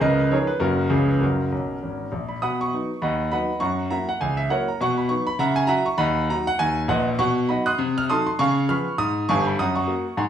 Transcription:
0.01 0.27 C#2 medium
0.01 0.27 C#3 loud
0.01 0.18 A#4 medium
0.01 0.18 B4 medium
0.01 0.20 D#5 loud
0.20 0.32 B4 medium
0.31 0.48 F3 soft
0.31 0.48 B3 soft
0.31 0.48 D#4 medium
0.31 0.49 G#4 medium
0.31 0.49 A#4 medium
0.31 0.50 C#5 medium
0.47 0.61 B4 medium
0.60 0.86 F#1 medium
0.60 0.86 F#2 medium
0.60 0.77 F#3 medium
0.60 0.77 A#3 medium
0.60 0.89 C#4 medium
0.60 0.89 F#4 medium
0.60 0.91 A#4 medium
0.90 1.16 C#2 medium
0.90 1.16 C#3 medium
0.90 1.07 F3 medium
0.90 1.07 B3 soft
0.90 1.08 C#4 medium
0.90 1.08 F4 medium
0.90 1.09 G#4 medium
1.08 1.21 B4 medium
1.21 1.45 F#1 medium
1.21 1.46 F#2 medium
1.21 2.08 C#4 medium
1.21 2.08 F#4 medium
1.21 2.11 A#4 medium
1.52 1.74 B1 medium
1.83 2.05 G#1 medium
2.12 2.34 A#1 medium
2.29 2.41 B5 medium
2.42 2.67 B2 medium
2.42 2.59 F#5 medium
2.42 2.59 B5 medium
2.42 2.60 D#6 medium
2.61 3.02 C#6 medium
2.73 2.89 F#3 soft
2.73 2.90 B3 soft
2.73 2.90 D#4 soft
3.02 3.27 D#2 medium
3.02 3.30 D#5 medium
3.02 3.30 F#5 medium
3.02 3.30 B5 medium
3.32 3.48 F#3 medium
3.32 3.48 B3 medium
3.32 3.49 D#4 medium
3.32 3.60 D#5 medium
3.32 3.60 F#5 medium
3.32 3.61 B5 medium
3.60 3.86 F#2 medium
3.60 3.89 F#5 medium
3.60 3.89 A#5 medium
3.60 3.90 C#6 medium
3.90 4.07 F#3 soft
3.90 4.07 A#3 soft
3.90 4.07 E4 medium
3.90 4.08 E5 medium
3.90 4.07 F#5 medium
3.90 4.08 A#5 medium
4.09 4.21 F#5 medium
4.21 4.46 C#2 medium
4.21 4.39 G#5 medium
4.37 4.50 E5 medium
4.50 4.66 F#3 soft
4.50 4.67 A#3 medium
4.50 4.67 E4 medium
4.50 4.68 A#4 medium
4.50 4.67 C#5 medium
4.50 4.68 F#5 medium
4.68 4.80 A#5 medium
4.81 5.06 B2 loud
4.81 4.98 F#5 medium
4.81 4.99 C#6 loud
4.97 5.10 B5 medium
5.09 5.26 F#3 soft
5.09 5.27 B3 medium
5.09 5.26 D#4 medium
5.09 5.27 C#6 medium
5.27 5.39 B5 loud
5.39 5.65 C#3 loud
5.39 5.57 E5 medium
5.39 5.57 F#5 medium
5.39 5.57 A#5 loud
5.56 5.69 G#5 loud
5.67 5.84 F#3 medium
5.67 5.85 E4 medium
5.67 5.85 F#4 medium
5.67 5.86 E5 medium
5.67 5.86 F#5 medium
5.67 5.86 A#5 loud
5.86 5.99 C#6 medium
5.98 6.24 D#2 loud
5.98 6.27 D#5 medium
5.98 6.27 F#5 medium
5.98 6.29 B5 loud
6.30 6.46 F#3 medium
6.30 6.46 D#4 medium
6.30 6.47 F#4 medium
6.30 6.48 A#5 loud
6.47 6.59 F#5 loud
6.59 6.85 D#2 medium
6.59 6.89 G#5 loud
6.88 7.13 A#1 medium
6.88 7.13 A#2 medium
6.88 7.06 B4 medium
6.88 7.06 D#5 medium
6.88 7.07 F#5 loud
7.19 7.44 B2 loud
7.19 7.47 F#5 medium
7.19 7.49 C#6 loud
7.49 7.65 F#3 medium
7.49 7.66 D#4 medium
7.49 7.66 F#4 medium
7.49 7.66 D#5 medium
7.49 7.66 F#5 medium
7.49 7.67 B5 medium
7.66 7.94 C6 medium
7.66 7.94 D#6 medium
7.66 7.96 F#6 loud
7.79 8.04 C3 loud
7.98 8.09 F6 loud
8.10 8.26 F#3 medium
8.10 8.26 D#4 medium
8.10 8.26 A4 medium
8.10 8.26 A5 medium
8.10 8.25 C6 loud
8.10 8.27 D#6 loud
8.27 8.39 C6 medium
8.39 8.64 C#3 loud
8.39 8.68 F5 medium
8.39 8.67 G#5 medium
8.39 8.69 C#6 loud
8.69 8.85 F3 medium
8.69 8.85 B3 medium
8.69 8.86 G#4 medium
8.69 8.97 B5 medium
8.69 8.97 C#6 medium
8.69 8.99 F6 loud
8.98 9.24 G#2 medium
8.98 9.28 D#6 loud
9.29 9.52 G1 medium
9.29 9.53 G2 loud
9.29 9.46 F5 medium
9.29 9.46 G#5 loud
9.29 9.46 C#6 loud
9.46 9.58 B5 medium
9.59 9.84 F#2 medium
9.59 9.75 F#5 medium
9.59 9.75 A#5 medium
9.59 9.77 D#6 loud
9.75 10.15 F#5 medium
9.75 10.15 A#5 medium
9.75 10.18 C#6 medium
9.87 10.03 F#3 soft
9.87 10.04 A#3 medium
9.87 10.04 F#4 medium
10.17 10.30 G#2 medium
10.17 10.30 F#5 medium
10.17 10.30 G#5 medium
10.17 10.30 C6 medium

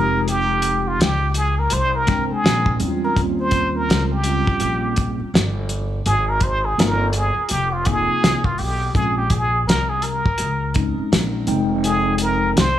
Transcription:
0.00 0.96 F1 loud
0.00 1.08 G#3 medium
0.00 1.08 C4 medium
0.00 1.08 D#4 medium
0.00 1.09 G4 medium
0.00 0.28 A#4 loud
0.28 0.89 G4 medium
0.28 closed hi-hat medium
0.62 closed hi-hat medium
0.88 1.01 F4 medium
1.00 1.68 C#2 medium
1.00 1.35 G4 medium
1.00 snare loud
1.00 closed hi-hat medium
1.34 1.61 G#4 medium
1.34 closed hi-hat medium
1.59 1.74 A#4 medium
1.70 2.27 C2 loud
1.70 1.97 C5 medium
1.70 closed hi-hat medium
1.96 2.34 A#4 medium
2.07 3.10 G#3 medium
2.07 2.79 C4 medium
2.07 3.11 D4 medium
2.07 3.11 G5 medium
2.07 kick medium
2.07 snare soft
2.07 closed hi-hat medium
2.30 2.74 G#4 medium
2.30 muted upright bass stroke medium
2.44 2.78 A#1 medium
2.44 snare loud
2.44 closed hi-hat medium
2.66 kick medium
2.79 3.15 E2 medium
2.79 3.14 G3 medium
2.79 3.15 C4 medium
2.79 3.15 C#4 medium
2.79 2.89 E4 medium
2.79 closed hi-hat medium
2.87 3.16 F4 medium
3.04 3.20 A#4 medium
3.15 3.85 D#2 medium
3.15 4.19 G3 medium
3.15 4.19 C4 medium
3.15 4.19 C#4 medium
3.15 4.20 F4 medium
3.15 kick loud
3.15 closed hi-hat medium
3.40 3.77 C5 medium
3.51 kick medium
3.51 closed hi-hat medium
3.76 4.14 A#4 medium
3.89 4.44 C#2 medium
3.89 snare loud
3.89 closed hi-hat medium
4.12 5.20 G4 medium
4.24 5.28 G3 medium
4.24 5.28 C4 medium
4.24 5.28 C#4 medium
4.24 5.28 F4 medium
4.24 closed hi-hat medium
4.47 muted upright bass stroke soft
4.47 kick medium
4.60 5.17 A#1 medium
4.60 closed hi-hat medium
4.96 kick medium
4.96 closed hi-hat medium
5.20 muted upright bass stroke medium
5.34 6.02 G1 loud
5.34 snare loud
5.34 closed hi-hat medium
5.69 closed hi-hat medium
6.06 6.75 G#1 loud
6.06 6.31 G#4 medium
6.06 closed hi-hat medium
6.29 6.45 A#4 loud
6.41 6.67 C5 loud
6.41 kick medium
6.41 closed hi-hat medium
6.65 6.82 G#4 loud
6.78 7.34 G1 medium
6.78 7.06 A#3 medium
6.78 7.06 C4 medium
6.78 7.06 D#4 medium
6.78 7.06 F4 medium
6.78 7.14 A#4 loud
6.78 snare loud
6.78 closed hi-hat medium
7.13 7.52 G#4 medium
7.13 closed hi-hat medium
7.37 muted upright bass stroke soft
7.49 8.06 F1 medium
7.49 7.74 G4 medium
7.49 closed hi-hat medium
7.72 7.88 F4 medium
7.85 8.40 A#3 medium
7.85 8.40 C4 medium
7.85 8.41 D#4 medium
7.85 8.41 F4 medium
7.85 8.46 G#4 loud
7.85 kick medium
7.85 closed hi-hat medium
8.09 muted upright bass stroke soft
8.23 8.57 C2 medium
8.23 snare loud
8.23 closed hi-hat loud
8.44 8.60 F4 medium
8.44 kick medium
8.58 8.94 B1 medium
8.58 8.94 G4 medium
8.58 open hi-hat soft
8.94 9.64 A#1 loud
8.94 9.22 G#3 medium
8.94 9.23 C4 medium
8.94 9.23 C#4 medium
8.94 9.23 F4 medium
8.94 9.15 G#4 medium
8.94 kick loud
8.94 closed hi-hat medium
9.17 9.33 G4 medium
9.30 9.66 G#4 medium
9.30 kick medium
9.30 closed hi-hat medium
9.67 10.23 C2 medium
9.67 9.91 A#4 medium
9.67 snare loud
9.67 closed hi-hat medium
9.89 10.04 G#4 medium
10.02 10.75 A#4 medium
10.02 closed hi-hat medium
10.26 muted upright bass stroke soft
10.26 kick loud
10.38 10.95 C#2 medium
10.38 closed hi-hat medium
10.74 11.45 G#3 medium
10.74 11.46 C4 medium
10.74 11.48 C#4 medium
10.74 11.46 D#4 medium
10.74 kick medium
10.74 closed hi-hat medium
10.98 muted upright bass stroke soft
11.12 11.46 A#1 medium
11.12 snare loud
11.12 closed hi-hat loud
11.46 12.52 F1 loud
11.46 12.64 G#3 loud
11.46 12.65 C4 medium
11.46 12.65 D#4 medium
11.46 12.65 G5 loud
11.46 closed hi-hat medium
11.84 12.23 G#4 medium
11.84 closed hi-hat medium
12.18 12.59 A#4 medium
12.18 closed hi-hat medium
12.57 12.79 C2 loud
12.57 12.79 C5 loud
12.57 snare loud
12.57 closed hi-hat medium

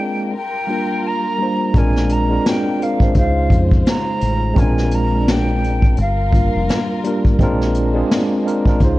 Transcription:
0.00 0.20 G#3 loud
0.00 0.31 G#3 medium
0.00 0.32 A#3 medium
0.00 0.21 C4 medium
0.00 0.21 D4 medium
0.00 0.32 D4 medium
0.00 0.22 F4 medium
0.00 0.22 A#4 loud
0.00 0.35 G5 loud
0.33 1.73 G3 medium
0.33 1.73 F4 medium
0.33 1.73 A#4 medium
0.33 1.09 G5 loud
0.67 1.32 G3 medium
0.67 1.33 A#3 medium
0.67 1.33 D4 medium
0.67 1.34 F4 medium
0.67 1.34 A#4 medium
1.07 1.79 A#5 loud
1.38 1.71 G3 medium
1.38 1.72 A#3 medium
1.38 1.72 D4 medium
1.38 1.72 F4 medium
1.42 1.73 C5 medium
1.74 2.37 A#1 loud
1.74 3.14 G#3 medium
1.74 2.24 G#3 loud
1.74 3.14 A#3 medium
1.74 2.24 C4 medium
1.74 3.14 D4 medium
1.74 2.25 D4 medium
1.74 2.25 F4 medium
1.74 kick loud
1.74 closed hi-hat medium
1.78 2.26 A#4 loud
1.78 2.14 G#5 loud
1.96 snare soft
2.09 2.49 A#5 loud
2.09 closed hi-hat medium
2.29 2.75 G#3 medium
2.29 2.75 C4 medium
2.29 2.76 D4 medium
2.29 2.76 F4 medium
2.29 2.77 A#4 medium
2.46 2.85 G5 loud
2.46 snare loud
2.46 closed hi-hat medium
2.79 2.98 G#3 medium
2.79 2.99 C4 medium
2.79 2.99 D4 medium
2.79 3.00 F4 medium
2.79 3.00 A#4 medium
2.79 3.17 F5 medium
2.79 closed hi-hat medium
2.99 3.14 G#3 medium
2.99 3.15 C4 medium
2.99 3.16 D4 medium
2.99 3.16 F4 medium
2.99 3.17 C5 medium
2.99 kick loud
3.14 3.47 C#2 loud
3.14 4.55 C#3 medium
3.14 4.44 G#3 medium
3.14 4.45 C#4 medium
3.14 4.45 D#4 medium
3.14 4.55 F4 medium
3.14 4.46 F4 medium
3.14 4.55 C5 medium
3.14 3.59 F5 medium
3.14 kick medium
3.14 closed hi-hat medium
3.19 4.46 C5 medium
3.50 3.82 F2 medium
3.50 kick loud
3.50 closed hi-hat medium
3.71 kick medium
3.86 4.61 A#5 loud
3.86 snare loud
3.86 closed hi-hat medium
4.21 4.53 A1 medium
4.21 closed hi-hat medium
4.53 5.94 A#1 loud
4.53 5.84 G#3 medium
4.53 5.96 G#3 medium
4.53 5.96 A#3 medium
4.53 5.85 C4 loud
4.53 4.64 C#4 medium
4.53 5.96 D4 medium
4.53 5.86 F4 loud
4.53 kick loud
4.53 closed hi-hat medium
4.57 5.86 A#4 loud
4.57 4.96 G#5 loud
4.62 5.89 D4 medium
4.78 snare soft
4.91 5.32 A#5 medium
4.91 closed hi-hat medium
5.28 5.99 G5 medium
5.28 snare loud
5.28 closed hi-hat medium
5.64 closed hi-hat medium
5.82 kick medium
5.97 6.48 G1 loud
5.97 7.38 G3 medium
5.97 7.38 F4 medium
5.97 7.38 A#4 medium
5.97 7.01 F5 medium
5.97 closed hi-hat medium
6.31 6.97 G3 medium
6.31 6.97 A#3 medium
6.31 6.97 D4 medium
6.31 6.98 F4 medium
6.31 6.98 A#4 medium
6.31 kick loud
6.31 closed hi-hat medium
6.55 6.67 F1 medium
6.69 snare loud
6.69 closed hi-hat medium
7.04 7.36 G3 medium
7.04 7.36 A#3 medium
7.04 7.37 D4 medium
7.04 7.37 F4 medium
7.04 7.38 A#4 medium
7.04 closed hi-hat medium
7.25 kick medium
7.39 8.02 A#1 loud
7.39 8.79 G#3 medium
7.39 7.89 G#3 loud
7.39 8.79 A#3 medium
7.39 7.89 C4 loud
7.39 8.79 D4 medium
7.39 7.90 D4 loud
7.39 7.90 F4 loud
7.39 kick loud
7.39 closed hi-hat medium
7.43 7.91 A#4 loud
7.61 snare soft
7.74 closed hi-hat medium
7.93 8.40 G#3 medium
7.93 8.40 C4 medium
7.93 8.40 D4 medium
7.93 8.41 F4 medium
7.93 8.41 G#4 loud
8.11 snare loud
8.11 closed hi-hat medium
8.44 8.63 G#3 medium
8.44 8.63 C4 medium
8.44 8.64 D4 medium
8.44 8.64 F4 medium
8.44 8.65 A#4 medium
8.44 closed hi-hat medium
8.65 8.79 G#3 medium
8.65 8.80 C4 medium
8.65 8.81 D4 medium
8.65 8.81 F4 medium
8.65 kick medium
8.69 8.82 A#4 loud
8.80 8.98 C#2 loud
8.80 8.98 C#3 medium
8.80 8.98 G#3 medium
8.80 8.98 C#4 medium
8.80 8.98 D#4 medium
8.80 8.98 F4 medium
8.80 8.98 C5 medium
8.80 kick medium
8.80 closed hi-hat medium
8.84 8.98 C5 medium

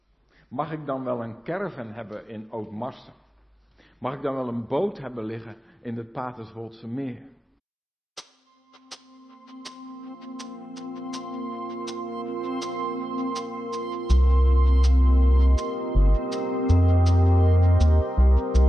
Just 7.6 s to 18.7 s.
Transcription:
8.17 15.78 A#3 medium
8.17 18.69 C4 medium
8.17 18.69 C6 medium
8.17 cabasa soft
8.29 18.69 A#4 medium
8.65 16.31 F4 medium
8.91 14.10 F5 medium
8.91 cabasa soft
9.65 cabasa soft
10.39 cabasa soft
10.76 cabasa soft
11.13 cabasa soft
11.88 cabasa soft
12.62 cabasa soft
13.36 cabasa soft
13.73 cabasa soft
14.10 15.55 C2 medium
14.10 18.69 C4 medium
14.10 cabasa soft
14.32 18.69 G4 medium
14.32 18.69 D#5 medium
14.84 cabasa soft
15.58 cabasa soft
15.95 16.15 G1 loud
16.32 cabasa soft
16.69 17.78 F2 loud
16.69 cabasa soft
17.06 cabasa soft
17.80 18.00 D#2 medium
17.80 cabasa soft
18.18 18.37 C2 medium
18.54 18.69 C2 medium
18.54 cabasa soft

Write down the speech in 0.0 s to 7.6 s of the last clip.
Mag ik dan wel een caravan hebben in Oud-Marsen? Mag ik dan wel een boot hebben liggen in het Paterswoldse meer?